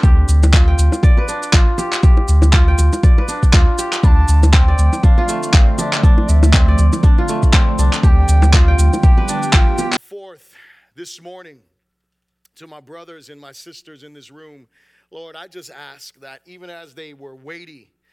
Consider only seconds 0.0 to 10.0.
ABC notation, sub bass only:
X:1
M:4/4
L:1/8
Q:"Swing 16ths" 1/4=120
K:Gmix
V:1 name="Sub bass" clef=bass
D,, D,,2 D,, z2 A,,, z | z D,,2 D,, z2 D,, z | D,, D,,2 D,, z2 A,,, z | z D,,2 D,, z3 C,, |
D,, D,,2 D,, z2 A,,, z |]